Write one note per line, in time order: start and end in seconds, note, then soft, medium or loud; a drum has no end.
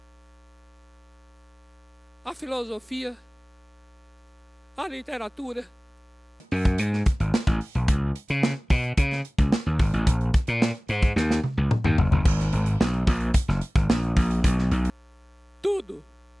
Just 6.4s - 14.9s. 6.51 6.79 F#2 loud
6.51 open hi-hat medium
6.65 kick medium
6.65 closed hi-hat soft
6.78 7.02 G#2 loud
6.78 closed hi-hat loud
6.93 snare soft
7.06 kick medium
7.06 closed hi-hat medium
7.20 7.31 G#1 medium
7.20 closed hi-hat soft
7.34 snare loud
7.47 7.59 A1 medium
7.47 kick loud
7.47 closed hi-hat soft
7.61 open hi-hat medium
7.75 7.86 B1 medium
7.75 closed hi-hat medium
7.88 8.11 C#2 medium
7.88 kick loud
7.88 closed hi-hat medium
8.16 closed hi-hat medium
8.28 8.52 C#3 medium
8.28 closed hi-hat medium
8.43 snare loud
8.70 8.93 B2 medium
8.70 kick medium
8.70 open hi-hat medium
8.84 closed hi-hat soft
8.97 9.20 C#3 loud
8.97 kick loud
8.97 closed hi-hat medium
9.11 snare soft
9.11 closed hi-hat soft
9.25 closed hi-hat medium
9.38 9.50 C#2 medium
9.38 kick medium
9.38 closed hi-hat soft
9.52 snare loud
9.66 9.77 D#2 medium
9.79 9.91 G#1 medium
9.79 kick medium
9.79 open hi-hat medium
9.93 10.05 A1 medium
9.93 closed hi-hat medium
10.07 10.29 A#1 loud
10.07 kick loud
10.07 closed hi-hat loud
10.21 closed hi-hat soft
10.34 kick loud
10.34 closed hi-hat medium
10.47 10.71 A#2 medium
10.47 closed hi-hat medium
10.62 snare loud
10.75 closed hi-hat soft
10.88 11.12 G#2 loud
10.88 closed hi-hat medium
11.02 kick medium
11.02 closed hi-hat soft
11.16 11.39 D#2 loud
11.16 snare medium
11.31 snare medium
11.44 high tom medium
11.57 11.69 C#2 medium
11.71 mid tom medium
11.84 11.96 D#2 medium
11.84 mid tom medium
11.98 12.10 F#1 medium
11.98 floor tom loud
12.12 12.23 G1 medium
12.12 floor tom medium
12.26 12.48 G#1 loud
12.26 kick loud
12.26 crash loud
12.40 snare soft
12.40 closed hi-hat soft
12.53 12.75 G#1 loud
12.53 closed hi-hat medium
12.66 closed hi-hat medium
12.80 13.03 B1 medium
12.80 snare loud
12.93 closed hi-hat soft
13.07 13.30 A#1 medium
13.07 kick loud
13.07 open hi-hat medium
13.20 closed hi-hat medium
13.34 kick medium
13.34 closed hi-hat loud
13.48 13.60 F#1 medium
13.48 snare soft
13.61 closed hi-hat medium
13.76 13.87 G#1 medium
13.76 kick loud
13.76 closed hi-hat soft
13.89 14.12 A#1 medium
13.89 snare loud
14.02 closed hi-hat soft
14.16 14.39 A#1 loud
14.16 kick loud
14.16 open hi-hat medium
14.31 closed hi-hat medium
14.44 14.67 B1 loud
14.44 kick loud
14.44 closed hi-hat medium
14.58 snare soft
14.71 14.90 B1 loud
14.71 closed hi-hat medium
14.85 closed hi-hat medium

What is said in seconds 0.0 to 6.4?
a filosofia, a literatura,